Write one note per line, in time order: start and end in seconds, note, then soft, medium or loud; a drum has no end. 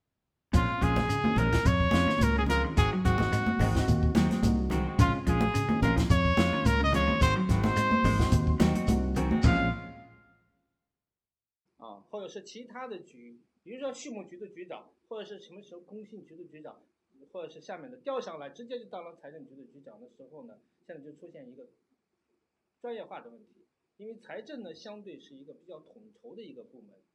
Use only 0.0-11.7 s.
0.53 0.65 A#1 medium
0.53 0.75 A#2 medium
0.53 0.92 G#3 medium
0.53 0.71 G#3 medium
0.53 0.92 C4 medium
0.53 0.92 C#4 medium
0.53 0.71 C#4 medium
0.53 0.93 F4 medium
0.53 0.72 F4 medium
0.53 0.84 F4 medium
0.53 kick medium
0.53 closed hi-hat medium
0.53 shekere medium
0.81 1.03 A#1 medium
0.81 0.99 G#3 medium
0.81 1.00 C#4 medium
0.81 1.00 F4 medium
0.81 1.40 G#4 medium
0.81 muted clean electric guitar stroke medium
0.81 kick medium
0.81 closed hi-hat soft
0.81 shekere soft
0.96 snare soft
0.96 high conga medium
0.96 low conga medium
1.08 1.21 C#3 medium
1.08 closed hi-hat medium
1.08 high conga soft
1.08 shekere medium
1.24 1.47 D#3 medium
1.24 1.62 G#3 medium
1.24 1.62 C4 medium
1.24 1.62 C#4 medium
1.24 1.62 F4 medium
1.24 high conga medium
1.36 1.58 A#1 medium
1.36 1.55 G#3 medium
1.36 1.56 C#4 medium
1.36 1.68 A#4 medium
1.36 muted clean electric guitar stroke medium
1.36 closed hi-hat soft
1.36 low conga medium
1.36 shekere soft
1.52 1.75 F3 medium
1.52 kick soft
1.52 snare medium
1.52 closed hi-hat soft
1.64 1.87 F2 medium
1.64 2.25 C#5 loud
1.64 kick medium
1.64 closed hi-hat medium
1.64 high conga soft
1.64 shekere medium
1.80 kick medium
1.91 2.05 F2 medium
1.91 2.11 G#3 soft
1.91 2.24 G#3 medium
1.91 2.24 C4 medium
1.91 2.11 C#4 soft
1.91 2.24 C#4 medium
1.91 2.11 F4 medium
1.91 2.24 F4 medium
1.91 snare medium
1.91 closed hi-hat soft
1.91 high conga medium
1.91 shekere soft
2.06 2.30 D#3 medium
2.06 snare soft
2.06 high conga medium
2.18 2.63 C#2 medium
2.18 closed hi-hat medium
2.18 high conga medium
2.18 shekere medium
2.23 2.37 A#4 medium
2.37 2.47 C#3 medium
2.37 2.44 G#4 medium
2.46 2.61 F3 medium
2.46 2.67 G#3 medium
2.46 2.78 G#3 medium
2.46 2.78 C4 medium
2.46 2.77 C#4 medium
2.46 2.78 F4 medium
2.46 2.62 A#4 medium
2.46 closed hi-hat medium
2.46 high conga soft
2.46 low conga medium
2.50 2.67 F4 medium
2.50 shekere soft
2.65 2.86 D#3 medium
2.77 2.88 G#1 medium
2.77 2.94 D#3 medium
2.77 2.95 G#3 medium
2.77 2.95 C4 medium
2.77 2.95 F#4 medium
2.77 2.90 G#4 medium
2.77 kick medium
2.77 closed hi-hat medium
2.77 shekere medium
2.93 3.14 F#3 medium
3.04 3.26 G#1 medium
3.04 3.22 D#3 medium
3.04 3.23 G#3 medium
3.04 3.23 C4 medium
3.04 4.12 F#4 medium
3.04 3.23 F#4 medium
3.04 kick medium
3.04 closed hi-hat soft
3.04 shekere soft
3.18 3.50 A#3 medium
3.18 3.50 C4 medium
3.18 3.50 D#4 medium
3.18 3.50 F#4 medium
3.18 snare soft
3.18 high conga medium
3.18 low conga medium
3.32 3.54 G#3 medium
3.32 closed hi-hat medium
3.32 high conga soft
3.32 shekere medium
3.46 high conga medium
3.59 3.81 G#1 medium
3.59 3.78 D#3 medium
3.59 3.83 G#3 medium
3.59 3.79 G#3 medium
3.59 3.79 C4 medium
3.59 muted clean electric guitar stroke medium
3.59 open hi-hat medium
3.59 low conga medium
3.59 shekere soft
3.75 4.13 A#3 medium
3.75 4.13 C4 medium
3.75 4.13 D#4 medium
3.75 4.13 F#4 medium
3.75 kick medium
3.75 snare medium
3.88 4.09 D#2 medium
3.88 kick medium
3.88 closed hi-hat medium
3.88 high conga soft
3.88 shekere medium
4.03 kick medium
4.15 4.27 D#2 medium
4.15 4.31 D#3 medium
4.15 4.38 F#3 medium
4.15 4.31 G#3 medium
4.15 4.31 C4 medium
4.15 4.30 F#4 medium
4.15 snare medium
4.15 closed hi-hat soft
4.15 high conga loud
4.15 shekere soft
4.30 4.48 G#3 soft
4.30 4.47 C4 soft
4.30 muted clean electric guitar stroke soft
4.30 snare soft
4.30 closed hi-hat soft
4.30 high conga medium
4.43 4.86 C2 medium
4.43 4.75 A#3 medium
4.43 4.75 C4 medium
4.43 4.75 D#4 medium
4.43 4.75 F#4 medium
4.43 closed hi-hat medium
4.43 high conga medium
4.43 shekere medium
4.70 4.93 D#3 medium
4.70 4.87 D#3 medium
4.70 4.87 G#3 medium
4.70 4.87 C4 medium
4.70 4.86 F#4 medium
4.70 closed hi-hat soft
4.70 high conga soft
4.70 low conga medium
4.70 shekere soft
4.87 4.99 G#3 soft
4.87 5.00 C4 soft
4.87 5.00 F#4 soft
4.98 5.10 A#1 medium
4.98 5.21 C#3 medium
4.98 5.38 G#3 medium
4.98 5.17 G#3 medium
4.98 5.38 C4 medium
4.98 5.38 C#4 medium
4.98 5.17 C#4 medium
4.98 5.38 F4 medium
4.98 5.13 F4 medium
4.98 5.18 F4 medium
4.98 kick loud
4.98 closed hi-hat medium
4.98 shekere medium
5.27 5.48 A#1 medium
5.27 5.49 F3 medium
5.27 5.45 G#3 medium
5.27 5.45 C#4 medium
5.27 5.46 F4 medium
5.27 5.80 G#4 medium
5.27 kick medium
5.27 closed hi-hat soft
5.27 shekere soft
5.41 high conga medium
5.54 5.66 C#3 medium
5.54 closed hi-hat medium
5.54 high conga soft
5.54 shekere medium
5.69 5.91 D#3 medium
5.69 6.07 G#3 medium
5.69 6.07 C4 medium
5.69 6.07 C#4 medium
5.69 6.07 F4 medium
5.69 high conga medium
5.82 6.04 A#1 medium
5.82 6.01 G#3 medium
5.82 6.01 C#4 medium
5.82 6.01 F4 medium
5.82 5.95 A#4 medium
5.82 closed hi-hat soft
5.82 low conga medium
5.82 shekere soft
5.96 6.19 F3 medium
5.96 kick medium
5.96 snare medium
5.96 closed hi-hat soft
6.10 6.32 F2 medium
6.10 6.68 C#5 medium
6.10 kick medium
6.10 closed hi-hat medium
6.10 high conga soft
6.10 shekere medium
6.25 kick medium
6.37 6.50 F2 medium
6.37 6.69 G#3 medium
6.37 6.54 G#3 medium
6.37 6.69 C4 medium
6.37 6.69 C#4 medium
6.37 6.54 C#4 medium
6.37 6.69 F4 medium
6.37 6.53 F4 medium
6.37 snare medium
6.37 closed hi-hat soft
6.37 high conga loud
6.37 shekere soft
6.52 6.75 D#3 medium
6.52 6.70 C#4 soft
6.52 6.70 F4 soft
6.52 high conga medium
6.65 7.08 C#2 medium
6.65 6.81 A#4 medium
6.65 closed hi-hat medium
6.65 high conga medium
6.65 shekere medium
6.80 6.91 C#3 medium
6.80 6.94 D#5 loud
6.92 7.05 F3 medium
6.92 7.22 G#3 medium
6.92 7.12 G#3 medium
6.92 7.22 C4 medium
6.92 7.22 C#4 medium
6.92 7.12 C#4 medium
6.92 7.22 F4 medium
6.92 7.12 F4 medium
6.92 7.20 C#5 medium
6.92 closed hi-hat medium
6.92 high conga soft
6.92 low conga medium
6.92 shekere soft
7.07 7.30 D#3 medium
7.07 high conga medium
7.21 7.33 G#1 medium
7.21 7.39 D#3 medium
7.21 7.40 C4 medium
7.21 7.40 F#4 medium
7.21 7.35 C5 loud
7.21 muted clean electric guitar stroke medium
7.21 kick medium
7.21 closed hi-hat medium
7.21 shekere medium
7.36 7.58 F#3 medium
7.49 7.70 G#1 medium
7.49 7.67 D#3 medium
7.49 7.68 G#3 medium
7.49 7.68 C4 medium
7.49 7.68 F#4 medium
7.49 8.57 C5 loud
7.49 kick medium
7.49 snare soft
7.49 closed hi-hat soft
7.49 shekere soft
7.64 7.95 A#3 medium
7.64 7.95 C4 medium
7.64 7.95 D#4 medium
7.64 7.95 F#4 medium
7.64 snare soft
7.64 high conga medium
7.76 7.99 G#3 medium
7.76 closed hi-hat medium
7.76 high conga soft
7.76 shekere medium
7.91 high conga medium
8.04 8.26 G#1 loud
8.04 8.23 D#3 medium
8.04 8.27 G#3 medium
8.04 8.23 G#3 medium
8.04 muted clean electric guitar stroke medium
8.04 open hi-hat medium
8.04 low conga medium
8.04 shekere soft
8.19 8.57 A#3 loud
8.19 8.57 C4 loud
8.19 8.57 D#4 medium
8.19 8.57 F#4 medium
8.19 kick medium
8.19 snare medium
8.32 8.54 D#2 medium
8.32 kick medium
8.32 closed hi-hat medium
8.32 high conga soft
8.32 shekere medium
8.47 kick medium
8.60 8.72 D#2 medium
8.60 8.76 D#3 medium
8.60 8.82 F#3 medium
8.60 8.75 C4 medium
8.60 8.74 F#4 medium
8.60 8.87 D#5 medium
8.60 snare medium
8.60 closed hi-hat soft
8.60 high conga loud
8.60 shekere soft
8.75 8.92 C4 soft
8.75 8.91 F#4 medium
8.75 muted clean electric guitar stroke soft
8.75 closed hi-hat soft
8.75 high conga medium
8.87 9.30 C2 medium
8.87 9.19 A#3 medium
8.87 9.19 C4 medium
8.87 9.19 D#4 medium
8.87 9.19 F#4 medium
8.87 9.15 F#5 medium
8.87 closed hi-hat medium
8.87 high conga medium
8.87 shekere medium
9.15 9.31 D#3 medium
9.15 9.38 D#3 medium
9.15 9.31 C4 medium
9.15 9.30 F#4 medium
9.15 9.43 G#5 medium
9.15 muted clean electric guitar stroke medium
9.15 closed hi-hat soft
9.15 high conga soft
9.15 low conga medium
9.15 shekere soft
9.31 9.42 G#3 soft
9.31 9.44 C4 soft
9.31 9.44 F#4 medium
9.31 high conga medium
9.43 9.70 A#1 medium
9.43 9.61 A#2 medium
9.43 9.66 G#3 medium
9.43 9.70 G#3 medium
9.43 9.70 C4 medium
9.43 9.70 C#4 medium
9.43 9.67 C#4 medium
9.43 9.70 F4 medium
9.43 9.68 F4 medium
9.43 9.71 F5 medium
9.43 kick medium
9.43 floor tom medium
9.43 china medium
9.43 low conga medium
9.43 shekere medium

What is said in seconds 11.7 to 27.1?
啊，或者是其他的局，比如说畜牧局的局长，或者是什么时候工信局的局长，或者是下面的调上来，直接就当了财政局的局长的时候呢，现在就出现一个专业化的问题，因为财政呢相对是一个比较统筹的一个部门，